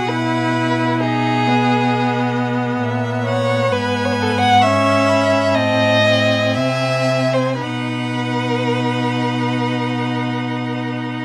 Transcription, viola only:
0.10 1.03 E4 soft
1.01 1.49 D#4 soft
1.47 3.71 B3 soft
3.71 4.65 B3 medium
4.63 5.57 C#4 medium
5.56 6.05 C4 soft
6.06 7.59 C4 soft
7.62 11.25 D#4 soft

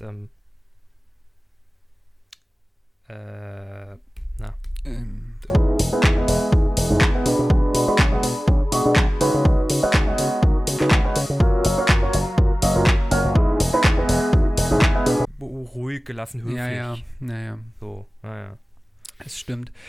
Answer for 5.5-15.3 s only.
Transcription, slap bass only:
5.55 5.64 E2 loud
5.79 5.88 E1 medium
6.04 6.21 E2 medium
6.28 6.37 E1 medium
6.52 6.62 E2 medium
6.66 muted slap bass stroke soft
6.77 6.86 E1 medium
6.90 6.98 E1 medium
7.01 7.10 E2 loud
7.26 7.35 B2 medium
7.39 7.47 B2 medium
7.50 7.59 B1 medium
7.74 7.84 B2 medium
7.88 muted slap bass stroke soft
7.99 8.16 B1 medium
8.23 8.32 B2 medium
8.48 8.57 B1 medium
8.61 muted slap bass stroke soft
8.72 8.81 B2 medium
8.86 8.93 B2 medium
8.96 9.06 B1 loud
9.21 9.30 C#3 medium
9.34 9.42 C#3 medium
9.45 9.54 C#2 loud
9.70 9.79 C#3 medium
9.83 muted slap bass stroke soft
9.94 10.11 C#2 medium
10.19 10.28 C#3 medium
10.43 10.52 C#2 medium
10.67 10.76 C#3 medium
10.81 10.88 C#3 medium
10.92 11.01 C#2 loud
11.16 11.25 C#3 medium
11.30 11.37 C#3 medium
11.40 11.49 F#2 loud
11.65 11.74 F#1 medium
11.89 12.06 F#2 medium
12.14 12.23 F#1 medium
12.38 12.47 F#2 medium
12.52 muted slap bass stroke soft
12.62 12.71 F#1 medium
12.76 12.83 F#1 medium
13.11 13.20 F#1 medium
13.25 13.32 F#1 medium
13.36 13.45 E2 loud
13.60 13.69 E1 medium
13.84 14.02 E2 medium
14.09 14.18 E1 medium
14.33 14.42 E2 medium
14.57 14.67 E1 medium
14.71 14.78 E1 medium
14.82 14.91 E2 loud
15.06 15.15 B2 medium
15.20 15.25 B2 medium

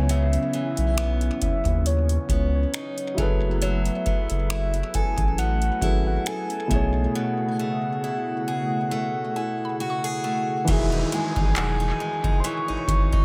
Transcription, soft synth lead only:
0.11 1.38 E5 loud
1.43 1.88 E5 loud
1.87 2.54 C#5 medium
2.55 3.15 C#5 medium
3.63 4.96 E5 loud
4.95 5.38 G#5 loud
5.38 6.03 F#5 loud
6.07 6.29 F#5 medium
6.27 7.15 G#5 loud
7.15 9.76 F#5 medium
9.81 10.72 F#5 loud
10.70 11.16 E5 loud
11.14 12.41 G#5 loud
12.40 12.48 C6 medium
12.46 13.25 C#6 loud

